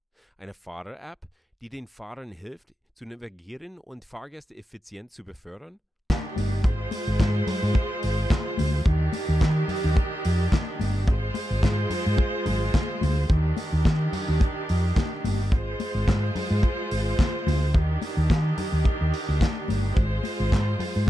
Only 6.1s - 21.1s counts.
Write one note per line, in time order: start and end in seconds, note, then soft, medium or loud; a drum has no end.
6.10 6.62 D#3 medium
6.10 6.62 D4 medium
6.10 6.62 G4 medium
6.10 snare loud
6.10 clap medium
6.36 6.64 G1 medium
6.36 open hi-hat medium
6.36 high conga medium
6.63 6.86 G#1 medium
6.63 8.83 G#3 medium
6.63 8.83 F4 medium
6.63 8.83 C5 medium
6.63 kick loud
6.63 closed hi-hat medium
6.91 open hi-hat medium
6.91 muted conga medium
7.07 7.17 G#1 medium
7.20 7.41 G#2 loud
7.20 kick loud
7.20 snare loud
7.20 clap loud
7.20 closed hi-hat medium
7.20 high conga medium
7.47 open hi-hat medium
7.47 low conga medium
7.63 7.72 G#2 medium
7.74 kick loud
7.74 closed hi-hat medium
7.74 muted conga medium
8.03 8.25 G#1 medium
8.03 open hi-hat medium
8.30 kick loud
8.30 snare loud
8.30 clap loud
8.30 closed hi-hat medium
8.30 high conga medium
8.58 8.80 D2 medium
8.58 open hi-hat medium
8.58 high conga medium
8.86 9.07 D#2 medium
8.86 11.06 D#3 medium
8.86 11.06 D4 medium
8.86 11.06 G4 medium
8.86 kick loud
8.86 closed hi-hat medium
9.13 open hi-hat medium
9.13 muted conga medium
9.29 9.38 D#2 medium
9.41 9.63 D#3 loud
9.41 kick loud
9.41 snare loud
9.41 clap loud
9.41 closed hi-hat medium
9.41 high conga medium
9.68 open hi-hat medium
9.68 low conga medium
9.84 9.94 D#2 loud
9.96 kick loud
9.96 closed hi-hat medium
9.96 muted conga medium
10.25 10.46 F2 medium
10.25 open hi-hat medium
10.52 kick loud
10.52 snare loud
10.52 clap medium
10.52 closed hi-hat medium
10.52 high conga medium
10.80 11.08 G1 medium
10.80 open hi-hat medium
10.80 high conga medium
11.07 11.29 G#1 medium
11.07 13.27 G#3 medium
11.07 13.27 F4 medium
11.07 13.28 C5 medium
11.07 kick loud
11.07 closed hi-hat medium
11.07 muted conga soft
11.34 open hi-hat medium
11.34 muted conga medium
11.51 11.60 G#1 medium
11.63 11.85 G#2 loud
11.63 kick loud
11.63 snare loud
11.63 clap loud
11.63 closed hi-hat medium
11.63 high conga medium
11.90 open hi-hat medium
11.90 low conga medium
12.06 12.16 G#2 medium
12.17 kick loud
12.17 closed hi-hat medium
12.17 muted conga medium
12.46 12.68 G#1 medium
12.46 open hi-hat medium
12.46 low conga medium
12.74 kick loud
12.74 snare loud
12.74 clap medium
12.74 closed hi-hat medium
12.74 high conga medium
13.01 13.24 D2 loud
13.01 open hi-hat medium
13.01 high conga medium
13.30 13.51 D#2 loud
13.30 15.50 D#3 medium
13.30 15.50 D4 medium
13.30 15.50 G4 medium
13.30 kick loud
13.30 closed hi-hat medium
13.57 open hi-hat medium
13.57 muted conga medium
13.72 13.82 D#2 medium
13.85 14.07 D#3 loud
13.85 kick loud
13.85 snare loud
13.85 clap medium
13.85 closed hi-hat medium
13.85 high conga medium
14.13 open hi-hat medium
14.13 low conga medium
14.29 14.38 D#2 loud
14.40 kick loud
14.40 closed hi-hat medium
14.40 muted conga medium
14.69 14.91 F2 medium
14.69 open hi-hat medium
14.96 kick loud
14.96 snare loud
14.96 clap medium
14.96 closed hi-hat medium
14.96 high conga medium
15.24 15.52 G1 medium
15.24 open hi-hat medium
15.24 high conga medium
15.52 15.74 G#1 loud
15.52 17.72 G#3 medium
15.52 17.72 F4 medium
15.52 17.73 C5 medium
15.52 kick loud
15.52 closed hi-hat medium
15.52 muted conga soft
15.80 open hi-hat medium
15.80 muted conga medium
15.95 16.05 G#1 medium
16.08 16.29 G#2 loud
16.08 kick loud
16.08 snare loud
16.08 clap loud
16.08 closed hi-hat medium
16.08 high conga medium
16.35 open hi-hat medium
16.35 low conga medium
16.51 16.60 G#2 medium
16.63 kick loud
16.63 closed hi-hat medium
16.63 muted conga medium
16.91 17.13 G#1 medium
16.91 open hi-hat medium
17.19 kick loud
17.19 snare loud
17.19 clap loud
17.19 closed hi-hat medium
17.19 high conga medium
17.47 17.75 D2 medium
17.47 open hi-hat medium
17.47 high conga medium
17.74 17.96 D#2 loud
17.74 19.94 D#3 medium
17.74 19.95 D4 medium
17.74 19.94 G4 medium
17.74 kick loud
17.74 closed hi-hat medium
17.74 muted conga soft
18.02 open hi-hat medium
18.02 muted conga soft
18.17 18.27 D#2 medium
18.30 18.52 D#3 medium
18.30 kick loud
18.30 snare loud
18.30 clap medium
18.30 closed hi-hat medium
18.30 high conga medium
18.58 open hi-hat medium
18.58 low conga medium
18.72 18.83 D#2 medium
18.84 kick loud
18.84 closed hi-hat medium
18.84 muted conga medium
19.01 19.11 D#2 medium
19.14 open hi-hat medium
19.29 19.38 D2 medium
19.41 kick loud
19.41 snare loud
19.41 clap medium
19.41 closed hi-hat medium
19.41 high conga medium
19.68 19.91 G1 medium
19.68 open hi-hat medium
19.68 high conga medium
19.96 20.18 G#1 loud
19.96 21.07 G#3 medium
19.96 21.07 F4 medium
19.96 21.07 C5 medium
19.96 kick loud
19.96 closed hi-hat medium
20.24 open hi-hat medium
20.24 muted conga soft
20.40 20.50 G#1 loud
20.52 20.74 G#2 loud
20.52 kick loud
20.52 snare loud
20.52 clap loud
20.52 closed hi-hat medium
20.52 high conga medium
20.79 open hi-hat medium
20.79 low conga medium
20.96 21.06 G#2 medium